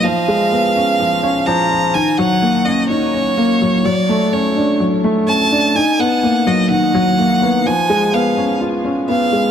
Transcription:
<<
  \new Staff \with { instrumentName = "Violin" } { \time 4/4 \key cis \mixolydian \tempo 4 = 126 eis''2. ais''4 | gis''8 fis''4 dis''8 cis''2 | d''4 cis''4 r4 a''4 | gis''8 fis''4 dis''8 fis''2 |
gis''4 eis''4 r4 eis''4 | }
  \new Staff \with { instrumentName = "Grand piano" } { \time 4/4 \key cis \mixolydian eis8 gis8 b8 cis'8 eis8 cis'8 eis8 eis'8 | dis8 fis8 ais8 cis'8 dis'8 cis'8 ais8 fis8 | fis8 a8 cis'8 d'8 fis8 a8 cis'8 d'8 | dis'8 b8 ais8 fis8 dis8 fis8 ais8 b8 |
eis8 gis8 b8 cis'8 eis'8 cis'8 b8 gis8 | }
>>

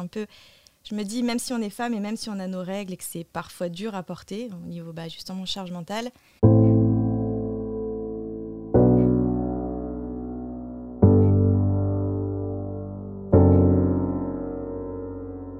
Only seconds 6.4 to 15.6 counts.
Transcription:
\new Staff \with { instrumentName = "Upright piano" } { \time 6/8 \key a \dorian \tempo 4. = 52 <a,, a, a c' e' c''>2. | <b,, b, fis b d' b'>2. | <g,, g, g b d' a'>2. | <fis,, fis, fis c' d' a'>2. | }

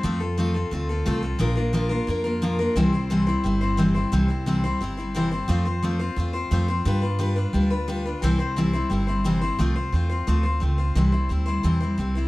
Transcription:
<<
  \new Staff \with { instrumentName = "Steel-string acoustic guitar" } { \time 4/4 \key f \major \tempo 4 = 176 <f a c' f' a'>8 <c' f' a'>8 <f a c' f' a'>8 <c' f' a'>8 <a c' f' a'>8 <c' f' a'>8 <f a c' f' a'>8 <c' f' a'>8 | <bes, f bes d' f' bes'>8 <bes d' f' bes'>8 <bes, f bes d' f' bes'>8 <bes d' f' bes'>8 <bes d' f' bes'>8 <bes d' f' bes'>8 <bes, f bes d' f' bes'>8 <bes d' f' bes'>8 | <c e g c' e' c''>8 <g c' e' c''>8 <c e g c' e' c''>8 <g c' e' c''>8 <g c' e' c''>8 <g c' e' c''>8 <c e g c' e' c''>8 <g c' e' c''>8 | <c e g c' e' c''>8 <g c' e' c''>8 <c e g c' e' c''>8 <g c' e' c''>8 <g c' e' c''>8 <g c' e' c''>8 <c e g c' e' c''>8 <g c' e' c''>8 |
<f a c' f' c''>8 <c' f' c''>8 <f a c' f' c''>8 <c' f' c''>8 <a c' f' c''>8 <c' f' c''>8 <f a c' f' c''>8 <c' f' c''>8 | <g d' f' b'>8 <d' f' b'>8 <g d' f' b'>8 <d' f' b'>8 <g d' f' b'>8 <d' f' b'>8 <g d' f' b'>8 <d' f' b'>8 | <c e g c' e' c''>8 <g c' e' c''>8 <c e g c' e' c''>8 <g c' e' c''>8 <g c' e' c''>8 <g c' e' c''>8 <c e g c' e' c''>8 <g c' e' c''>8 | <f a c' f' c''>8 <c' f' c''>8 <a c' f' c''>8 <c' f' c''>8 <f a c' f' c''>8 <c' f' c''>8 <a c' f' c''>8 <c' f' c''>8 |
<c e g c' e' c''>8 <g c' e' c''>8 <g c' e' c''>8 <g c' e' c''>8 <c e g c' e' c''>8 <g c' e' c''>8 <g c' e' c''>8 <g c' e' c''>8 | }
  \new Staff \with { instrumentName = "Upright bass" } { \clef bass \time 4/4 \key f \major f,2 d,4 c,4 | bes,,2 f,2 | c,2 g,,2 | c,2 g,,2 |
f,2 e,4 f,4 | g,2 d,2 | c,2 g,,2 | c,4 e,4 d,4 des,4 |
c,4 d,4 e,4 c,4 | }
>>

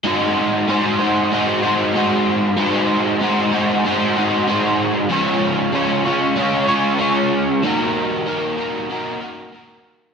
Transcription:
\new Staff \with { instrumentName = "Overdriven electric guitar" } { \time 4/4 \key aes \mixolydian \tempo 4 = 95 <aes ees' ges' c''>4 <aes ees' ges' c''>8 <ees' ges' c''>8 <aes ees' ges' c''>8 <ees' ges' c''>8 <aes ees' ges' c''>4 | <aes ees' ges' c''>4 <aes ees' ges' c''>8 <ees' ges' c''>8 <aes ees' ges' c''>8 <ees' ges' c''>8 <aes ees' ges' c''>4 | <des f aes des' f' des''>4 <aes des' f' des''>8 <aes des' f' des''>8 <aes des' f' des''>8 <aes des' f' des''>8 <aes des' f' des''>4 | <ees bes ees' ges' bes'>4 <bes ees' ges' bes'>8 <ees' ges' bes'>8 <bes ees' ges' bes'>8 <ees' ges' bes'>8 <bes ees' ges' bes'>4 | }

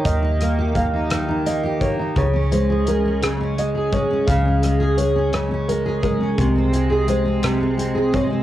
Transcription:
<<
  \new Staff \with { instrumentName = "Felt piano" } { \time 6/8 \key des \lydian \tempo 4. = 57 ees''4 f''4 ees''8 des''8 | des''8 c''8 bes'8 aes'8 ees''8 des''8 | f''4 des''4 bes'8 bes'8~ | bes'4 c''4. des''8 | }
  \new Staff \with { instrumentName = "Steel-string acoustic guitar" } { \time 6/8 \key des \lydian <ees bes ees' g'>16 ees'16 bes16 g'16 bes16 ees'16 ees16 ees'16 bes16 g'16 bes16 ees'16 | des16 des'16 aes16 aes'16 aes16 des'16 des16 des'16 aes16 aes'16 aes16 des'16 | des16 des'16 aes16 aes'16 aes16 des'16 des16 des'16 aes16 aes'16 aes16 des'16 | c16 c'16 aes16 aes'16 aes16 c'16 c16 c'16 aes16 aes'16 aes16 c'16 | }
  \new Staff \with { instrumentName = "Fingered electric bass" } { \clef bass \time 6/8 \key des \lydian ees,2. | des,2. | des,2. | c,2. | }
  \new DrumStaff \with { instrumentName = "Drums" } \drummode { \time 6/8 <hh bd>8 <hh ss>8 <hh bd>8 <hh ss>8 hh8 <hh bd>8 | <hh bd>8 hh8 hh8 <hh ss>8 hh8 <hh bd>8 | <hh bd>8 <hh ss>8 hh8 <hh ss>8 hh8 <hh bd>8 | <hh bd>8 hh8 hh8 <hh ss>8 hh8 <hh bd>8 | }
>>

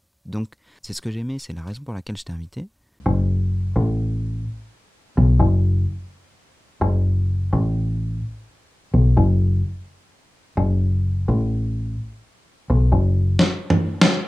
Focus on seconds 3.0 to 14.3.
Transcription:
<<
  \new Staff \with { instrumentName = "Fingered electric bass" } { \clef bass \time 4/4 \key fis \minor \tempo 4 = 64 fis,,8. a,,8. r8. b,,16 fis,,8 r4 | fis,,8. a,,8. r8. b,,16 fis,,8 r4 | fis,,8. a,,8. r8. b,,16 fis,,8 r4 | }
  \new DrumStaff \with { instrumentName = "Drums" } \drummode { \time 4/4 r4 r4 r4 r4 | r4 r4 r4 r4 | r4 r4 r4 \tuplet 3/2 { sn8 toml8 sn8 } | }
>>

